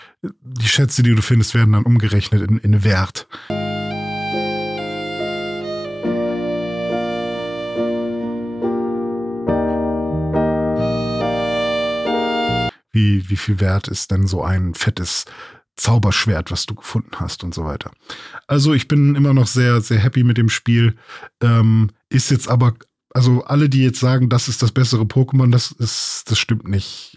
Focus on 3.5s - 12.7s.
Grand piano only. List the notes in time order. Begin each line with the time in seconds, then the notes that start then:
Already playing: G#1 G#2 G#3
3.50 F4 D#5
4.32 G#3 F4 C5
5.18 G#3 F4 D#5
6.03 A#1 A#2 A#3 F4 D5
6.90 A#3 F4 F5
7.75 A#3 F4 D5
8.62 A#3 F4 G4
9.47 D#3 A#3 D#4 G4 D5
10.33 A#3 D#4 G4 D#5
11.20 A#3 D#4 G4 F5
12.05 A#3 D#4 G4 G#4
12.14 A#4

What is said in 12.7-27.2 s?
Wie, wie viel Wert ist denn so ein fettes Zauberschwert, was du gefunden hast und so weiter. Also ich bin immer noch sehr, sehr happy mit dem Spiel. Ähm, ist jetzt aber, also alle, die jetzt sagen, das ist das bessere Pokémon, das ist, das stimmt nicht.